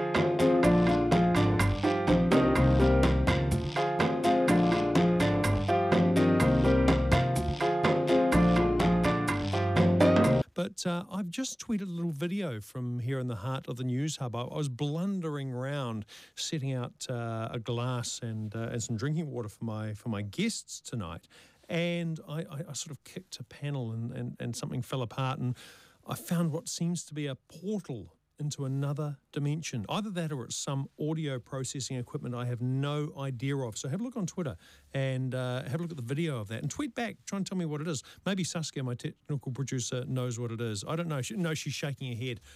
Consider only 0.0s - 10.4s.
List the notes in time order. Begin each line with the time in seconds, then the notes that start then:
Already playing: D3 F3 F4 G#4
0.14 D3 G#3 C4 F4, high conga, high timbale, low timbale, short guiro, maracas
0.39 F3 G#3 C4 F4 G#4, high conga, short guiro, maracas
0.63 A#1 D3 F3 G#3 D4 F4 D5, high conga, high timbale, long guiro, maracas
0.87 G#3 D4 F4, high conga, high timbale, maracas
1.11 F3 G#3 D4 F4 G#4, high conga, low timbale, short guiro, maracas
1.35 G#1 D3 D4 D5, high conga, high timbale, short guiro, maracas
1.59 G1, muted steel-string acoustic guitar stroke, high timbale, long guiro, maracas
1.71 G2
1.83 F3 F4 G4, high conga, high timbale, maracas
2.07 A#1 F3 C4 D4 G4, high conga, high timbale, short guiro, maracas
2.31 C2 D#3 F3 C4 D4 D#4 G4 D#5, low timbale, short guiro, maracas
2.55 C2 C3 D#3 A#3 C4 G4, high conga, high timbale, long guiro, maracas
2.79 D#3 G3 A#3 C4 G4 A#4, high conga, maracas
3.03 D#3 A#3 C4 G4, high conga, high timbale, low timbale, short guiro, maracas
3.27 C#2 F3 F4, high conga, low conga, high timbale, short guiro, maracas
3.51 D2, muted steel-string acoustic guitar stroke, high conga, low conga, long guiro, maracas
3.62 D3
3.75 F3 F4 G#4, high conga, high timbale, maracas
3.99 D3 G#3 C4 F4, high conga, high timbale, low timbale, short guiro, maracas
4.24 F3 G#3 C4 F4 G#4, short guiro, maracas
4.47 A#1 D3 F3 G#3 D4 F4 D5, high conga, high timbale, long guiro, maracas
4.71 G#3 D4 F4, high conga, high timbale, maracas
4.95 F3 G#3 D4 F4 G#4, high conga, low timbale, short guiro, maracas
5.19 G#1 D3 D4 D5, high conga, high timbale, short guiro, maracas
5.44 G1, muted steel-string acoustic guitar stroke, high conga, high timbale, long guiro, maracas
5.56 G2
5.68 F3 F4 G4, high conga, maracas
5.92 F3 C4 D4 G4, high conga, high timbale, low timbale, short guiro, maracas
6.16 D#3 F3 C4 D4 D#4 G4 D#5, high conga, short guiro, maracas
6.39 C2 C3 D#3 A#3 C4 G4, high conga, high timbale, long guiro, maracas
6.63 D#3 G3 A#3 C4 G4 A#4, high conga, maracas
6.88 D#3 A#3 C4 G4, high conga, high timbale, low timbale, short guiro, maracas
7.12 C3 F3 F4, high conga, low conga, high timbale, short guiro, maracas
7.35 D2, muted steel-string acoustic guitar stroke, high conga, long guiro, maracas
7.48 D3
7.60 F3 F4 G#4, high conga, high timbale, maracas
7.83 D3 G#3 C4 F4, high conga, high timbale, low timbale, short guiro, maracas
8.07 F3 G#3 C4 F4 G#4, short guiro, maracas
8.31 A#1 D3 F3 G#3 D4 F4 D5, high conga, high timbale, long guiro, maracas
8.56 G#3 D4 F4, high conga, high timbale, maracas
8.79 F3 G#3 D4 F4 G#4, high conga, low timbale, short guiro, maracas
9.04 A#2 D3 D4 D5, high conga, high timbale, short guiro, maracas
9.28 G1, muted steel-string acoustic guitar stroke, high conga, high timbale, long guiro, maracas
9.40 G2
9.52 F3 F4 G4, high conga, maracas
9.76 F3 C4 D4 G4, high conga, high timbale, low timbale, short guiro, maracas
10.00 D#3 F3 C4 D4 D#4 G4 D#5, high conga, high timbale, short guiro, maracas
10.16 low timbale
10.23 C2 C3 D#3 A#3 C4 G4, high conga, high timbale, long guiro, maracas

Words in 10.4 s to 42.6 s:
But uh, I've just tweeted a little video from here in the heart of the news hub. I, was blundering around, setting out uh, a glass and uh, and some drinking water for my for my guests tonight. And I, I, I sort of kicked a panel and, and, and something fell apart. And I found what seems to be a portal into another dimension. Either that or it's some audio processing equipment I have no idea of. So have a look on Twitter and uh, have a look at the video of that and tweet back. Try and tell me what it is. Maybe Saskia, my technical producer, knows what it is. I don't know. She, no, she's shaking her head.